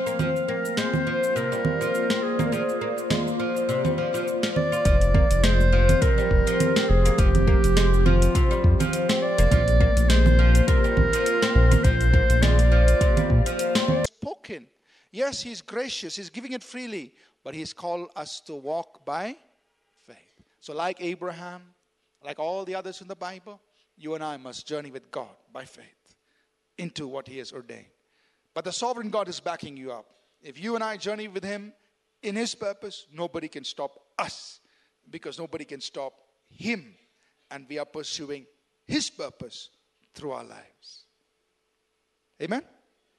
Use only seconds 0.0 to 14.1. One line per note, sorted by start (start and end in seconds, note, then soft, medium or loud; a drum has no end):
0.00 0.19 F3 medium
0.00 2.07 C4 medium
0.00 4.87 F5 medium
0.00 1.06 G5 medium
0.06 0.18 A#3 medium
0.06 shaker medium
0.19 0.29 F3 medium
0.19 5.71 A#3 medium
0.19 low conga medium
0.19 shaker soft
0.36 shaker soft
0.48 0.58 A#3 medium
0.48 0.79 A#4 medium
0.65 5.65 F4 medium
0.65 shaker medium
0.77 0.93 G#3 medium
0.77 1.37 C5 loud
0.77 snare medium
0.77 shaker soft
0.83 6.73 C5 medium
0.94 low conga medium
0.94 shaker soft
1.07 1.35 F3 medium
1.23 shaker medium
1.36 1.50 C3 medium
1.36 2.25 A#4 loud
1.36 shaker soft
1.42 6.23 D5 medium
1.52 1.80 G3 medium
1.52 shaker soft
1.65 low conga medium
1.81 2.09 F3 medium
1.81 shaker medium
1.95 shaker soft
2.10 2.38 C4 medium
2.10 snare medium
2.10 shaker soft
2.23 2.45 G#4 medium
2.39 2.51 A#3 medium
2.39 low conga medium
2.39 shaker medium
2.46 2.54 A#4 medium
2.52 2.62 F3 medium
2.52 3.11 G#4 medium
2.52 shaker soft
2.69 shaker soft
2.81 2.91 A#3 medium
2.98 shaker medium
3.10 3.26 G#3 medium
3.10 snare medium
3.10 low conga medium
3.10 shaker soft
3.27 shaker soft
3.40 3.68 F3 medium
3.57 shaker medium
3.69 3.83 C3 medium
3.69 shaker soft
3.85 3.97 G3 medium
3.85 low conga medium
3.85 shaker soft
3.98 4.13 F3 medium
4.14 4.26 F3 medium
4.14 shaker medium
4.28 shaker soft
4.43 4.55 F3 medium
4.43 snare medium
4.43 shaker soft
4.56 5.45 D5 loud
4.56 low conga medium
4.72 4.85 F4 medium
4.72 shaker medium
4.85 5.22 F1 medium
4.85 4.95 F3 medium
4.85 9.52 F3 loud
4.85 kick loud
4.85 closed hi-hat medium
4.85 shaker medium
5.01 closed hi-hat soft
5.01 shaker soft
5.14 5.24 A#3 medium
5.14 kick loud
5.14 low conga medium
5.31 5.95 F1 medium
5.31 closed hi-hat medium
5.31 shaker medium
5.44 5.59 G#3 medium
5.44 6.03 C5 loud
5.44 snare medium
5.44 closed hi-hat medium
5.44 shaker medium
5.56 11.39 C4 medium
5.60 10.43 G4 medium
5.60 shaker soft
5.73 6.01 F3 medium
5.89 closed hi-hat soft
5.89 low conga medium
5.89 shaker medium
6.02 6.16 C3 medium
6.02 6.91 A#4 loud
6.02 kick loud
6.02 closed hi-hat medium
6.02 shaker medium
6.18 6.46 G3 medium
6.18 shaker soft
6.31 6.42 F1 medium
6.31 kick medium
6.47 6.75 F3 medium
6.47 closed hi-hat soft
6.47 shaker medium
6.60 closed hi-hat medium
6.60 low conga medium
6.60 shaker medium
6.76 7.04 C4 medium
6.76 snare medium
6.76 shaker soft
6.89 7.10 F1 medium
6.89 7.20 G#4 medium
7.05 7.17 A#3 medium
7.05 closed hi-hat soft
7.05 shaker medium
7.18 7.56 F1 loud
7.18 7.28 F3 medium
7.18 8.08 G4 loud
7.18 kick loud
7.18 closed hi-hat medium
7.18 shaker medium
7.35 closed hi-hat soft
7.35 low conga medium
7.35 shaker soft
7.47 7.57 A#3 medium
7.47 kick loud
7.64 8.28 F1 medium
7.64 closed hi-hat soft
7.64 shaker medium
7.77 7.92 G#3 medium
7.77 snare medium
7.77 closed hi-hat medium
7.77 shaker medium
7.94 shaker soft
8.06 8.34 F3 medium
8.06 8.96 F4 medium
8.06 low conga medium
8.22 closed hi-hat soft
8.22 shaker medium
8.35 8.50 C3 medium
8.35 kick loud
8.35 closed hi-hat medium
8.35 shaker medium
8.51 8.79 G3 medium
8.51 shaker soft
8.64 8.75 F2 medium
8.64 kick medium
8.80 9.08 F3 medium
8.80 closed hi-hat soft
8.80 low conga medium
8.80 shaker medium
8.93 closed hi-hat medium
8.93 shaker medium
9.09 9.37 C4 medium
9.09 snare medium
9.09 shaker soft
9.22 10.10 D5 loud
9.38 9.47 F1 medium
9.38 9.50 A#3 medium
9.38 closed hi-hat soft
9.38 shaker medium
9.51 9.88 A#1 loud
9.51 9.61 F3 medium
9.51 14.06 A#3 medium
9.51 kick loud
9.51 closed hi-hat medium
9.51 low conga medium
9.51 shaker medium
9.68 closed hi-hat soft
9.68 shaker soft
9.81 9.90 A#3 medium
9.81 kick loud
9.86 14.06 C5 medium
9.97 10.61 A#1 medium
9.97 closed hi-hat soft
9.97 shaker medium
10.09 10.25 G#3 medium
10.09 14.06 F4 medium
10.09 10.67 C5 loud
10.09 snare medium
10.09 closed hi-hat medium
10.09 shaker medium
10.26 low conga medium
10.26 shaker soft
10.39 10.67 F3 medium
10.55 closed hi-hat soft
10.55 shaker medium
10.67 10.83 C3 medium
10.67 11.85 A#4 loud
10.67 kick loud
10.67 closed hi-hat soft
10.67 shaker medium
10.84 11.12 G3 medium
10.84 shaker soft
10.97 11.08 A#1 medium
10.97 kick medium
10.97 low conga medium
11.13 11.41 F3 medium
11.13 closed hi-hat soft
11.13 shaker medium
11.26 closed hi-hat medium
11.26 shaker medium
11.38 14.06 F5 medium
11.42 11.70 C4 medium
11.42 snare medium
11.42 shaker soft
11.55 11.76 A#1 medium
11.71 11.83 A#3 medium
11.71 closed hi-hat soft
11.71 low conga medium
11.71 shaker medium
11.83 12.21 A#1 loud
11.83 11.94 F3 medium
11.83 12.43 C5 loud
11.83 kick loud
11.83 closed hi-hat soft
11.83 shaker medium
12.01 closed hi-hat soft
12.01 shaker soft
12.14 12.23 A#3 medium
12.14 kick loud
12.30 12.94 A#1 medium
12.30 closed hi-hat soft
12.30 shaker medium
12.42 12.58 G#3 medium
12.42 13.59 D5 loud
12.42 snare medium
12.42 closed hi-hat medium
12.42 low conga medium
12.42 shaker medium
12.59 closed hi-hat soft
12.59 shaker soft
12.72 13.00 F3 medium
12.88 closed hi-hat soft
12.88 shaker medium
13.01 13.16 C3 medium
13.01 kick loud
13.01 closed hi-hat soft
13.01 shaker medium
13.17 13.45 G3 medium
13.17 closed hi-hat soft
13.17 low conga medium
13.17 shaker soft
13.30 13.41 A#2 medium
13.30 kick medium
13.46 13.74 F3 medium
13.46 closed hi-hat soft
13.46 shaker medium
13.59 closed hi-hat medium
13.59 shaker medium
13.75 14.03 C4 medium
13.75 snare medium
13.75 shaker soft
13.88 14.06 D5 loud
13.88 low conga medium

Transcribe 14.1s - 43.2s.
spoken. Yes, He's gracious, He's giving it freely, but He's called us to walk by faith. So, like Abraham, like all the others in the Bible, you and I must journey with God by faith into what He has ordained. But the sovereign God is backing you up. If you and I journey with Him in His purpose, nobody can stop us because nobody can stop Him. And we are pursuing His purpose through our lives. Amen?